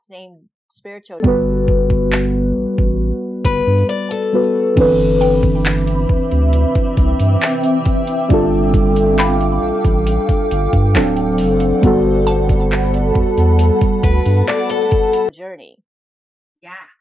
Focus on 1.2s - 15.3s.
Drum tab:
CC |----------------|x---------------|----------------|----------------|
HH |----------------|x-xxxx-xxxxxxxxx|x-xxxx-xxxxxxxox|x-xxxx-xxxxxxxxx|
CP |----x-----------|----x-------x---|----x-------x---|----x-------x---|
BD |o-oo---o--o-----|o--o--o--oo---o-|o-o----o-o-o----|o--o--o--oo---o-|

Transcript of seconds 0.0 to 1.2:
same spiritual